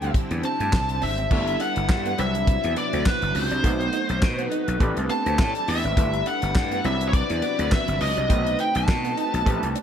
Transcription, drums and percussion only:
0.02 closed hi-hat medium
0.14 kick loud
0.14 closed hi-hat medium
0.31 closed hi-hat medium
0.43 closed hi-hat medium
0.60 closed hi-hat medium
0.73 kick loud
0.73 snare loud
0.73 clap loud
0.89 closed hi-hat medium
1.02 open hi-hat medium
1.18 closed hi-hat soft
1.31 kick loud
1.31 crash loud
1.47 closed hi-hat soft
1.60 closed hi-hat medium
1.76 closed hi-hat medium
1.89 kick loud
1.89 snare loud
1.89 clap loud
2.05 closed hi-hat medium
2.18 closed hi-hat medium
2.35 closed hi-hat medium
2.47 kick loud
2.47 closed hi-hat medium
2.64 closed hi-hat medium
2.76 closed hi-hat medium
2.93 closed hi-hat medium
3.06 kick loud
3.06 snare loud
3.06 clap loud
3.22 closed hi-hat medium
3.35 open hi-hat medium
3.51 closed hi-hat soft
3.64 kick loud
3.64 closed hi-hat loud
3.80 closed hi-hat soft
3.93 closed hi-hat medium
4.09 closed hi-hat medium
4.22 kick loud
4.22 snare loud
4.22 clap medium
4.39 closed hi-hat soft
4.51 closed hi-hat medium
4.68 closed hi-hat medium
4.80 kick loud
4.80 closed hi-hat medium
4.97 closed hi-hat medium
5.09 closed hi-hat medium
5.26 closed hi-hat medium
5.39 kick loud
5.39 snare loud
5.39 clap loud
5.55 closed hi-hat medium
5.68 open hi-hat medium
5.84 closed hi-hat soft
5.97 kick loud
5.97 closed hi-hat loud
6.14 closed hi-hat soft
6.26 closed hi-hat medium
6.42 closed hi-hat medium
6.55 kick loud
6.55 snare loud
6.55 clap loud
6.71 closed hi-hat medium
6.84 closed hi-hat medium
7.01 closed hi-hat medium
7.13 kick loud
7.13 closed hi-hat loud
7.30 closed hi-hat medium
7.42 closed hi-hat medium
7.59 closed hi-hat medium
7.72 kick loud
7.72 snare loud
7.72 clap loud
7.88 closed hi-hat medium
8.01 open hi-hat medium
8.17 closed hi-hat soft
8.30 kick loud
8.30 closed hi-hat loud
8.46 closed hi-hat soft
8.59 closed hi-hat medium
8.75 closed hi-hat medium
8.88 kick loud
8.88 snare loud
8.88 clap medium
9.04 closed hi-hat medium
9.17 closed hi-hat medium
9.34 closed hi-hat medium
9.46 kick loud
9.46 closed hi-hat loud
9.63 closed hi-hat medium
9.76 closed hi-hat medium

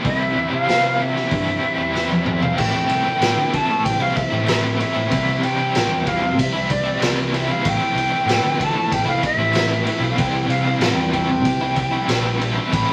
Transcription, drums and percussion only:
0.05 kick loud
0.05 open hi-hat soft
0.68 snare loud
0.68 open hi-hat soft
0.68 tambourine loud
1.16 snare soft
1.31 kick loud
1.31 open hi-hat soft
1.95 snare medium
1.95 tambourine medium
2.11 high tom medium
2.26 mid tom medium
2.42 floor tom medium
2.58 kick loud
2.58 crash loud
2.89 ride medium
3.21 snare loud
3.21 ride medium
3.21 tambourine loud
3.53 kick medium
3.53 ride medium
3.85 kick medium
3.85 ride medium
4.16 kick medium
4.16 ride medium
4.47 snare loud
4.47 ride medium
4.47 tambourine loud
4.80 ride medium
5.11 kick loud
5.11 ride medium
5.43 ride medium
5.75 snare loud
5.75 ride medium
5.75 tambourine loud
6.07 kick medium
6.07 ride medium
6.39 kick medium
6.39 ride medium
6.70 kick medium
6.70 ride medium
7.01 snare loud
7.01 ride medium
7.01 tambourine medium
7.34 snare soft
7.34 ride medium
7.65 kick loud
7.65 ride medium
7.98 ride medium
8.28 snare loud
8.28 ride medium
8.28 tambourine loud
8.60 kick medium
8.60 ride medium
8.92 kick medium
8.92 ride medium
9.23 kick medium
9.23 ride medium
9.53 snare loud
9.53 ride medium
9.53 tambourine loud
9.87 ride medium
10.18 kick loud
10.18 ride medium
10.50 ride medium
10.81 snare loud
10.81 ride medium
10.81 tambourine loud
11.13 kick medium
11.13 ride medium
11.45 kick medium
11.45 ride medium
11.76 kick medium
11.76 ride medium
12.08 snare loud
12.08 ride medium
12.08 tambourine loud
12.41 ride medium
12.73 kick loud
12.73 ride medium

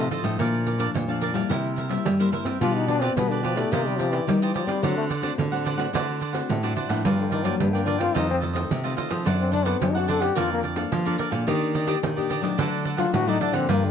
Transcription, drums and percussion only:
0.11 pandeiro medium
0.24 pandeiro medium
0.40 pandeiro medium
0.54 pandeiro soft
0.67 pandeiro soft
0.80 pandeiro medium
0.95 pandeiro medium
1.10 pandeiro soft
1.22 pandeiro medium
1.35 pandeiro medium
1.51 pandeiro medium
1.66 pandeiro soft
1.78 pandeiro medium
1.91 pandeiro medium
2.06 pandeiro medium
2.21 pandeiro soft
2.33 pandeiro medium
2.46 pandeiro medium
2.61 pandeiro medium
2.76 pandeiro soft
2.88 pandeiro medium
3.02 pandeiro medium
3.17 pandeiro medium
3.32 pandeiro soft
3.44 pandeiro medium
3.57 pandeiro medium
3.73 pandeiro medium
3.88 pandeiro soft
4.00 pandeiro medium
4.13 pandeiro medium
4.29 pandeiro medium
4.43 pandeiro soft
4.56 pandeiro medium
4.69 pandeiro medium
4.84 pandeiro medium
4.98 pandeiro soft
5.11 pandeiro medium
5.23 pandeiro medium
5.39 pandeiro medium
5.54 pandeiro soft
5.66 pandeiro medium
5.80 pandeiro medium
5.95 pandeiro medium
6.09 pandeiro soft
6.21 pandeiro soft
6.34 pandeiro medium
6.50 pandeiro medium
6.64 pandeiro soft
6.77 pandeiro medium
6.90 pandeiro medium
7.05 pandeiro medium
7.20 pandeiro soft
7.32 pandeiro medium
7.45 pandeiro medium
7.60 pandeiro medium
7.75 pandeiro soft
7.88 pandeiro medium
8.01 pandeiro medium
8.16 pandeiro medium
8.31 pandeiro soft
8.43 pandeiro medium
8.56 pandeiro medium
8.71 pandeiro medium
8.86 pandeiro soft
8.98 pandeiro medium
9.11 pandeiro medium
9.27 pandeiro medium
9.41 pandeiro soft
9.53 pandeiro medium
9.66 pandeiro medium
9.82 pandeiro medium
9.96 pandeiro soft
10.09 pandeiro medium
10.22 pandeiro medium
10.37 pandeiro medium
10.52 pandeiro soft
10.64 pandeiro medium
10.76 pandeiro medium
10.92 pandeiro medium
11.07 pandeiro soft
11.19 pandeiro medium
11.32 pandeiro medium
11.48 pandeiro medium
11.63 pandeiro soft
11.75 pandeiro medium
11.88 pandeiro medium
12.03 pandeiro medium
12.18 pandeiro soft
12.31 pandeiro medium
12.44 pandeiro medium
12.59 pandeiro medium
12.73 pandeiro soft
12.85 pandeiro medium
12.98 pandeiro medium
13.14 pandeiro medium
13.29 pandeiro soft
13.41 pandeiro medium
13.54 pandeiro medium
13.69 pandeiro medium
13.84 pandeiro soft

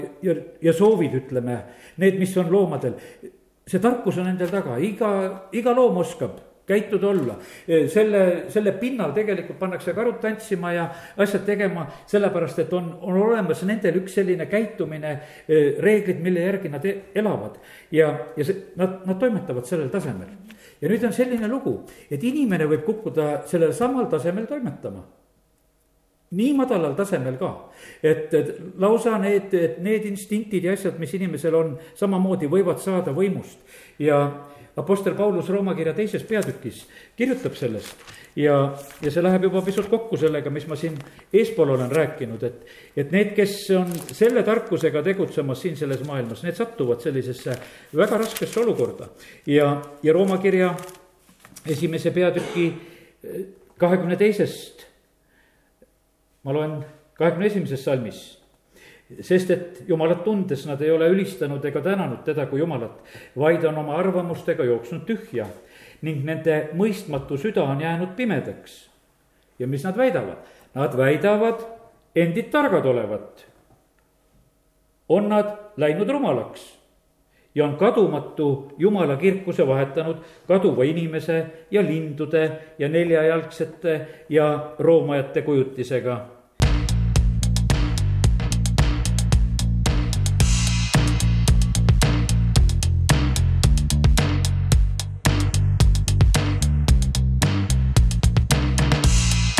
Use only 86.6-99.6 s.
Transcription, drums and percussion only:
86.62 kick loud
86.62 snare loud
86.62 closed hi-hat medium
86.89 closed hi-hat medium
87.16 kick medium
87.16 closed hi-hat medium
87.43 closed hi-hat medium
87.56 closed hi-hat medium
87.70 kick loud
87.70 snare loud
87.70 closed hi-hat medium
87.98 closed hi-hat medium
88.24 kick loud
88.24 closed hi-hat medium
88.40 snare soft
88.52 closed hi-hat medium
88.66 closed hi-hat medium
88.78 kick loud
88.78 snare loud
88.78 closed hi-hat medium
89.05 closed hi-hat medium
89.18 closed hi-hat medium
89.32 kick loud
89.32 closed hi-hat medium
89.59 closed hi-hat medium
89.86 kick loud
89.86 snare loud
89.86 closed hi-hat medium
90.13 closed hi-hat medium
90.26 closed hi-hat medium
90.40 kick loud
90.40 closed hi-hat medium
90.40 crash loud
90.67 closed hi-hat medium
90.94 snare loud
90.94 closed hi-hat loud
91.07 closed hi-hat soft
91.20 closed hi-hat medium
91.48 kick loud
91.48 closed hi-hat medium
91.62 closed hi-hat soft
91.75 closed hi-hat medium
91.89 kick medium
92.02 snare loud
92.02 closed hi-hat loud
92.29 closed hi-hat medium
92.56 kick loud
92.56 closed hi-hat loud
92.69 closed hi-hat soft
92.83 closed hi-hat medium
93.09 snare loud
93.09 closed hi-hat loud
93.36 closed hi-hat medium
93.63 kick loud
93.63 closed hi-hat loud
93.77 closed hi-hat soft
93.90 closed hi-hat medium
94.04 kick medium
94.17 snare loud
94.17 closed hi-hat loud
94.45 closed hi-hat medium
94.72 kick loud
94.72 closed hi-hat loud
95.00 closed hi-hat medium
95.25 snare loud
95.25 closed hi-hat loud
95.40 closed hi-hat soft
95.54 closed hi-hat medium
95.80 kick loud
95.80 closed hi-hat loud
95.95 closed hi-hat soft
96.08 closed hi-hat medium
96.21 kick medium
96.34 snare loud
96.34 closed hi-hat loud
96.62 closed hi-hat medium
96.88 kick loud
96.88 closed hi-hat medium
97.02 closed hi-hat soft
97.15 closed hi-hat medium
97.42 snare loud
97.42 closed hi-hat loud
97.70 closed hi-hat medium
97.96 kick loud
97.96 closed hi-hat loud
98.11 closed hi-hat soft
98.23 kick medium
98.23 closed hi-hat medium
98.37 kick medium
98.51 snare loud
98.51 closed hi-hat loud
98.78 snare medium
98.78 closed hi-hat medium
98.92 snare medium
99.04 kick loud
99.04 closed hi-hat medium
99.04 crash loud
99.18 closed hi-hat soft
99.31 closed hi-hat medium

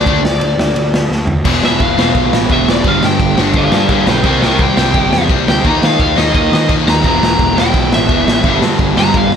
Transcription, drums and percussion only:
0.06 kick loud
0.06 ride medium
0.25 snare loud
0.41 ride medium
0.59 snare loud
0.76 ride medium
0.94 snare loud
1.12 snare medium
1.27 floor tom loud
1.45 kick loud
1.45 crash loud
1.45 crash medium
1.63 snare loud
1.80 kick loud
1.80 crash medium
1.99 snare loud
2.15 kick loud
2.15 crash medium
2.33 snare loud
2.50 kick loud
2.50 crash medium
2.69 snare loud
2.84 kick loud
2.84 crash medium
3.03 snare loud
3.20 kick loud
3.20 crash medium
3.38 snare loud
3.54 kick loud
3.54 crash medium
3.72 snare loud
3.89 kick loud
3.89 crash medium
4.07 snare loud
4.24 kick loud
4.24 crash medium
4.42 snare loud
4.59 kick loud
4.59 crash medium
4.77 snare loud
4.94 kick loud
4.94 crash medium
5.13 snare loud
5.30 kick loud
5.30 crash medium
5.48 snare loud
5.65 kick loud
5.65 crash medium
5.83 snare loud
6.00 kick loud
6.00 crash medium
6.18 snare loud
6.35 kick loud
6.35 crash medium
6.53 snare loud
6.69 kick loud
6.69 crash medium
6.88 snare loud
7.04 kick loud
7.04 crash medium
7.23 snare loud
7.39 kick loud
7.39 crash medium
7.58 snare loud
7.74 kick loud
7.74 crash medium
7.93 snare loud
8.09 kick loud
8.09 crash medium
8.28 snare loud
8.44 kick loud
8.44 crash medium
8.62 snare loud
8.79 kick loud
8.79 crash medium
8.97 snare loud
9.14 kick loud
9.14 crash medium
9.32 snare loud

